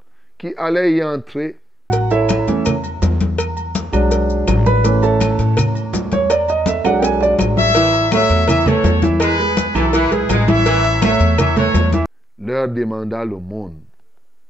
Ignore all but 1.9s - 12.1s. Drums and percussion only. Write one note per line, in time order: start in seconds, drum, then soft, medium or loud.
1.92 cowbell loud
1.92 high conga soft
1.92 low agogo medium
1.92 maracas medium
2.10 high conga soft
2.10 low agogo medium
2.10 maracas soft
2.29 cowbell medium
2.29 high conga loud
2.29 low timbale medium
2.29 low agogo loud
2.29 claves medium
2.29 maracas medium
2.48 cowbell medium
2.48 maracas soft
2.65 cowbell loud
2.65 high conga soft
2.65 low conga medium
2.65 low agogo loud
2.65 claves medium
2.65 maracas medium
2.84 high conga soft
2.84 low agogo medium
2.84 maracas soft
3.02 cowbell medium
3.02 high conga medium
3.02 low timbale medium
3.02 low agogo medium
3.02 maracas medium
3.20 cowbell medium
3.20 high conga medium
3.20 maracas soft
3.38 cowbell loud
3.38 high conga soft
3.38 low agogo loud
3.38 claves medium
3.38 maracas medium
3.57 high conga soft
3.57 low agogo medium
3.57 maracas soft
3.75 cowbell medium
3.75 high conga loud
3.75 low timbale medium
3.75 maracas medium
3.93 high conga soft
3.93 low agogo loud
3.93 claves medium
3.93 maracas soft
4.11 cowbell loud
4.11 high conga soft
4.11 low agogo medium
4.11 maracas medium
4.30 high conga soft
4.30 maracas soft
4.48 cowbell medium
4.48 high conga medium
4.48 low timbale medium
4.48 low agogo loud
4.48 claves medium
4.48 maracas medium
4.66 high conga medium
4.66 maracas soft
4.84 cowbell loud
4.84 high conga soft
4.84 low agogo medium
4.84 maracas medium
5.02 high conga soft
5.02 low agogo medium
5.02 maracas soft
5.20 cowbell medium
5.20 high conga loud
5.20 low timbale medium
5.20 low agogo loud
5.20 claves medium
5.20 maracas medium
5.39 cowbell medium
5.39 maracas soft
5.57 cowbell loud
5.57 high conga soft
5.57 low conga medium
5.57 low agogo loud
5.57 claves medium
5.57 maracas medium
5.75 high conga soft
5.75 low agogo medium
5.75 maracas soft
5.93 cowbell medium
5.93 high conga medium
5.93 low timbale medium
5.93 low agogo medium
5.93 maracas medium
6.12 cowbell medium
6.12 high conga medium
6.12 maracas soft
6.30 cowbell loud
6.30 high conga soft
6.30 low agogo loud
6.30 claves medium
6.30 maracas medium
6.48 high conga soft
6.48 low agogo medium
6.48 maracas soft
6.66 cowbell medium
6.66 high conga loud
6.66 high timbale medium
6.66 maracas medium
6.84 high conga soft
6.84 high timbale loud
6.84 low agogo loud
6.84 claves medium
6.84 maracas soft
7.02 cowbell loud
7.02 high conga soft
7.02 high timbale loud
7.02 low agogo medium
7.02 maracas medium
7.21 high conga soft
7.21 low timbale medium
7.21 maracas soft
7.39 cowbell medium
7.39 high conga medium
7.39 low timbale medium
7.39 low agogo loud
7.39 claves medium
7.39 maracas medium
7.57 high conga medium
7.57 low timbale medium
7.57 maracas soft
7.74 cowbell loud
7.74 low agogo medium
7.74 maracas medium
7.93 high conga soft
7.93 low agogo medium
7.93 maracas soft
8.11 cowbell medium
8.11 high conga loud
8.11 low timbale medium
8.11 low agogo loud
8.11 claves medium
8.11 maracas medium
8.30 cowbell medium
8.30 maracas soft
8.48 cowbell loud
8.48 high conga soft
8.48 low conga medium
8.48 low agogo loud
8.48 claves medium
8.48 maracas medium
8.66 high conga soft
8.66 low conga medium
8.66 low agogo medium
8.66 maracas soft
8.84 cowbell medium
8.84 high conga medium
8.84 low timbale medium
8.84 low agogo medium
8.84 maracas medium
9.02 cowbell medium
9.02 high conga medium
9.02 maracas soft
9.20 cowbell loud
9.20 low agogo loud
9.20 claves medium
9.20 maracas medium
9.38 high conga soft
9.38 low agogo medium
9.38 maracas soft
9.57 cowbell medium
9.57 high conga medium
9.57 low timbale medium
9.57 maracas medium
9.75 high conga soft
9.75 low agogo loud
9.75 claves medium
9.75 maracas soft
9.93 cowbell loud
9.93 high conga soft
9.93 low agogo medium
9.93 maracas medium
10.12 high conga soft
10.12 maracas soft
10.29 cowbell medium
10.29 high conga medium
10.29 low timbale loud
10.29 low agogo loud
10.29 claves medium
10.29 maracas medium
10.48 high conga loud
10.48 maracas soft
10.66 cowbell loud
10.66 high conga soft
10.66 low agogo loud
10.66 maracas medium
10.84 high conga soft
10.84 low agogo loud
10.84 maracas soft
11.02 cowbell medium
11.02 high conga loud
11.02 low timbale medium
11.02 low agogo loud
11.02 claves medium
11.02 maracas medium
11.20 cowbell medium
11.20 maracas soft
11.38 cowbell loud
11.38 high conga soft
11.38 low conga medium
11.38 low agogo loud
11.38 claves medium
11.38 maracas medium
11.56 high conga soft
11.56 low conga medium
11.56 low agogo loud
11.56 maracas soft
11.74 cowbell medium
11.74 high conga medium
11.74 low timbale medium
11.74 low agogo medium
11.74 maracas medium
11.92 cowbell medium
11.92 high conga loud
11.92 maracas soft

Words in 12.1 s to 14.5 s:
leur demanda l'aumône.